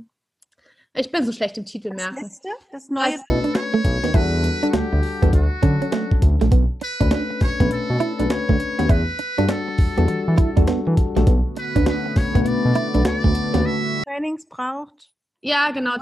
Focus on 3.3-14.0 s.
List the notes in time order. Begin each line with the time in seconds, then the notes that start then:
Already playing: A3 C#4 D4 A4 B4
3.44 D4, closed hi-hat
3.55 C#5, snare, closed hi-hat
3.74 A3
3.84 B1, muted clean electric guitar stroke, kick, closed hi-hat
4.04 D#2 B3, snare, closed hi-hat
4.14 E2 G3 D4 E4 F#4 A4 B4, kick, closed hi-hat
4.44 muted clean electric guitar stroke, closed hi-hat
4.63 G3 D4 A4 F#5, closed hi-hat
4.70 D2 A3 F#4, snare, closed hi-hat
4.74 G4
4.93 D2, muted clean electric guitar stroke
5.03 open hi-hat
5.22 E2 G3 B3 D4 F#4 A4, kick, closed hi-hat
5.33 D2 F#4, muted clean electric guitar stroke, kick, closed hi-hat
5.62 D3 F#3 C#4 D4 A4, kick, closed hi-hat
5.82 C#4, closed hi-hat
5.92 A3, snare, closed hi-hat
6.11 muted clean electric guitar stroke, kick
6.22 D2, kick, closed hi-hat
6.41 A#1 A3, snare, closed hi-hat
6.52 B1 B3, kick, closed hi-hat
6.81 B4, muted clean electric guitar stroke, closed hi-hat
7.00 D2 A3 C#4 D4 B4, kick, closed hi-hat
7.11 D4 B4, snare, closed hi-hat
7.30 muted clean electric guitar stroke
7.41 B1 C#5, kick, snare, open hi-hat
7.60 B1 A3 B3 C#4 D4 B4, kick, closed hi-hat
7.71 B2 A4, muted clean electric guitar stroke, closed hi-hat
7.90 B2
8.00 E4, closed hi-hat
8.19 B1 A3 C#4 D4 B4, closed hi-hat
8.30 D2 C#5, snare, closed hi-hat
8.49 D2 A3, kick
8.60 muted clean electric guitar stroke, closed hi-hat
8.78 D#2 A3 B3 C#4 D4 B4, snare, closed hi-hat
8.89 E2 E4 B4, kick, closed hi-hat
9.19 muted clean electric guitar stroke, closed hi-hat
9.38 G2 G3 D4 F#4 A4, closed hi-hat
9.49 D4 A4, snare, closed hi-hat
9.68 muted clean electric guitar stroke
9.78 E2, kick, open hi-hat
9.97 E2 G3 B3 D4 F#4 A4, closed hi-hat
10.08 E3, muted clean electric guitar stroke, closed hi-hat
10.28 E3
10.38 E4, kick, closed hi-hat
10.56 E2 G3 D4 F#4 A4, kick, closed hi-hat
10.67 B3, snare, closed hi-hat
10.87 E3, muted clean electric guitar stroke
10.97 kick, closed hi-hat
11.16 A#1 G3 A3 D4 F#4 A4, snare, closed hi-hat
11.27 B1 D3 A3 B3 F#4, kick, closed hi-hat
11.56 B4, muted clean electric guitar stroke, closed hi-hat
11.75 D2 A3 C#4 D4 B4, kick, closed hi-hat
11.86 D4 B4, snare, closed hi-hat
12.06 muted clean electric guitar stroke
12.16 B1 C#5, kick, snare, open hi-hat
12.34 B1 A3 B3 D4 B4, kick, closed hi-hat
12.42 B2 C#5, muted clean electric guitar stroke, closed hi-hat
12.47 D5
12.65 B2
12.75 E4, closed hi-hat
12.94 B1 A3 B3 D4 B4, closed hi-hat
13.05 D2 D5, snare, closed hi-hat
13.24 D2 A3, kick
13.35 muted clean electric guitar stroke, closed hi-hat
13.53 D#2 A3 B3 C#4 D4 B4, snare, closed hi-hat
13.65 G3 E4 E5